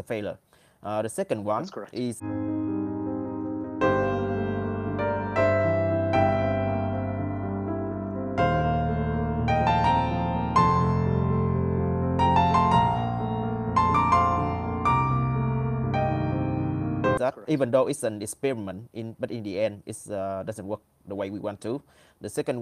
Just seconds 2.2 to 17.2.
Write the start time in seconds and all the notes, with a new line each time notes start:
Already playing: G#2 C4 D#4 G#4 G#5
2.29 C4
2.48 D#4
2.68 G3
2.86 D#4
3.06 C4
3.25 D#4
3.44 C4
3.64 D#4
3.81 G1 G2 G4 C5
4.10 A#3
4.36 A3
4.62 A#3
4.87 D3
4.99 A#4 D5
5.13 G3
5.36 G2 C5 E5
5.64 E3
5.90 C4 E4
6.13 G1 G2 E5 G5
6.41 C4
6.67 A#3
6.92 C4
7.19 D3
7.43 G3
7.68 E4
7.91 G3
8.15 C4
8.38 D#1 D#2 C5 F5
8.64 A#3
8.88 A3
9.14 A#3
9.39 A#2
9.48 D#5 G5
9.60 F3
9.67 F5 A5
9.84 C4 G5 A#5
10.11 F3
10.34 A#3
10.56 F1 F2 A5 C6
10.82 A3
11.06 G3
11.30 A3
11.55 C3
11.78 F3
12.02 C4
12.19 G5 A#5
12.26 F3
12.36 F5 A5
12.50 A3
12.54 A5 C6
12.71 A#1 F5 A#5
12.97 A#3
13.20 A3
13.43 A#3
13.67 F2
13.76 A5 C6
13.89 D3
13.94 A#5 D6
14.12 C4 F5 C6
14.38 D3
14.64 A#3
14.85 C2 A#5 D6
15.11 A#3
15.35 A3
15.61 A#3
15.83 G2
15.94 D#5 G5
16.08 D#3
16.32 C4
16.56 D#3
16.81 A#3
17.04 D#1 D#2 G4 C5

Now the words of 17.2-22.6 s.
that even though it's an experiment, in but in the end it uh, doesn't work the way we want to. The second